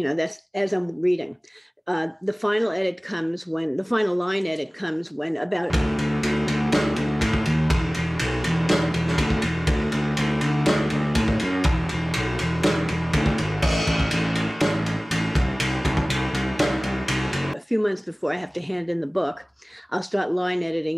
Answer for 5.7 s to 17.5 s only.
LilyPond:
<<
  \new Staff \with { instrumentName = "Picked electric bass" } { \clef bass \time 4/4 \key e \mixolydian \tempo 4 = 122 d,8 d,8 d,8 d,8 d,8 d,8 a,8 dis,8 | e,,8 e,,8 b,,8 e,,8 e,,8 e,,8 d,8 e,,8 | d,8 d,8 d,8 d,8 d,8 d,8 a,8 fis,8 | e,,8 e,,8 b,,8 e,,8 e,,8 e,,8 d,8 gis,,8 |
a,,8 a,,8 a,,4 a,,4 a,,8 c,8 | c,8 c,8 c,8 c,8 c,8 c,8 c,8 fis,,8 | }
  \new DrumStaff \with { instrumentName = "Drums" } \drummode { \time 4/4 <bd cymr>8 cymr8 cymr8 cymr8 <cymr sn>8 cymr8 <bd cymr>16 bd16 cymr8 | <bd cymr>8 cymr8 cymr8 cymr8 <cymr sn>8 cymr16 sn16 <bd cymr>16 bd16 cymr8 | <bd cymr>8 cymr8 cymr8 cymr8 <cymr sn>8 cymr8 <bd cymr>16 bd16 cymr8 | <bd cymr>8 cymr8 cymr8 cymr8 <cymr sn>8 cymr8 <bd cymr>16 bd16 cymr8 |
<cymc bd>8 <bd cymr>16 bd16 cymr8 cymr8 <cymr sn>8 cymr8 cymr8 <bd cymr>8 | cymr8 <bd cymr>16 bd16 cymr8 cymr8 <cymr sn>8 cymr8 cymr8 cymr8 | }
>>